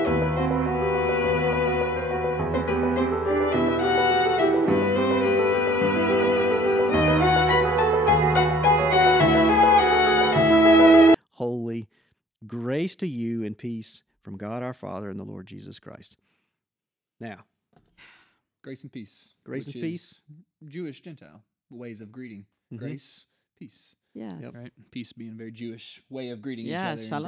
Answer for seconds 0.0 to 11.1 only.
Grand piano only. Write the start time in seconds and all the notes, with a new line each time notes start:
Already playing: G4 A4 B4
0.07 D#2
0.22 B4
0.37 F#4
0.51 B4
0.66 F#4
0.81 G4
0.95 F#4
1.09 B4
1.23 D#2
1.38 F#4
1.53 B4
1.67 F#4
1.81 B4
1.96 C5
2.11 F#4
2.24 B4
2.39 E2
2.54 B4
2.69 G4
2.83 B4
2.97 G4
3.12 A4
3.26 G4
3.40 B4
3.54 B2
3.68 B4
3.82 G4
3.98 B4
4.11 G4
4.25 A4
4.40 G4
4.54 B4
4.68 G2
4.82 B4
4.97 G4
5.11 B4
5.25 G4
5.39 A4
5.53 G4
5.67 B4
5.81 G2
5.95 E4
6.09 G4
6.23 B4
6.37 G4
6.51 A4
6.65 G4
6.79 B4
6.93 D#2
7.08 B4
7.22 F#4
7.36 B4
7.51 F#4
7.65 G#4
7.79 F#4
7.93 B4
8.08 D#2
8.22 F#4
8.36 B4
8.50 F#4
8.64 B4
8.78 C#5
8.92 F#4
9.06 B4
9.21 D2
9.35 B4
9.49 G#4
9.63 B4
9.78 G#4
9.92 A4
10.06 G#4
10.21 B4
10.36 D2
10.50 E4
10.65 G#4
10.79 B4
10.94 G#4
11.08 A4